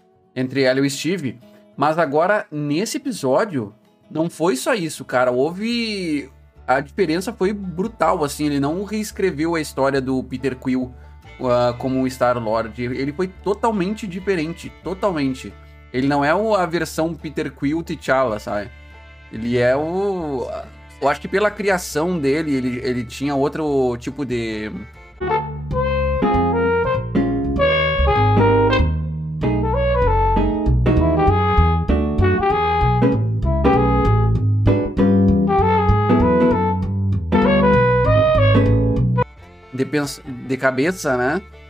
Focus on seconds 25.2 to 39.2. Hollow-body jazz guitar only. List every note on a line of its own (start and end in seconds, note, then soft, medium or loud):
26.22 26.62 G#3 medium
26.22 26.62 C4 medium
26.22 26.62 F4 medium
27.15 27.55 G#3 medium
27.15 27.55 C#4 medium
27.15 27.55 F4 medium
28.37 28.77 G#3 medium
28.37 28.78 C4 medium
28.37 28.78 D#4 medium
28.37 28.78 G4 medium
29.43 29.60 A3 soft
29.43 29.60 D#4 medium
29.43 29.60 G#4 medium
30.36 30.66 A3 medium
30.36 30.66 D#4 medium
30.36 30.67 G#4 medium
30.86 31.25 E3 medium
30.86 31.25 G#3 medium
30.86 31.26 D#4 medium
30.86 31.26 F#4 medium
31.89 32.35 A3 medium
31.89 32.35 D4 medium
31.89 32.36 F#4 medium
33.02 33.12 A3 medium
33.02 33.12 C#4 medium
33.02 33.12 G#4 medium
33.02 33.12 B4 medium
33.64 34.03 A3 medium
33.64 34.04 C#4 medium
33.64 34.04 G#4 medium
33.64 34.04 B4 medium
34.67 34.84 G#3 medium
34.67 34.84 D4 medium
34.67 34.85 F#4 medium
34.67 34.85 B4 medium
34.98 35.44 G3 medium
34.98 35.44 C#4 medium
34.98 35.44 F4 medium
34.98 35.44 B4 medium
36.09 36.38 F#3 medium
36.09 36.38 B3 medium
36.09 36.39 E4 medium
36.09 36.39 A4 medium
36.40 36.50 F#3 medium
36.40 36.51 B3 medium
36.40 36.51 E4 medium
36.40 36.51 A4 medium
37.32 37.72 G3 medium
37.32 37.72 B3 medium
37.32 37.73 F4 medium
37.32 37.73 A4 medium
38.55 38.95 A3 medium
38.55 38.95 C#4 medium
38.55 38.96 G#4 medium
38.55 38.96 B4 medium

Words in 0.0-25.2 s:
entre ela e o Steve, mas agora, nesse episódio, não foi só isso, cara, houve a diferença foi brutal, assim, ele não reescreveu a história do Peter Quill uh, como Star-Lord, ele foi totalmente diferente, totalmente. Ele não é a versão Peter Quill T'Challa, sabe? Ele é o... Eu acho que pela criação dele, ele, ele tinha outro tipo de...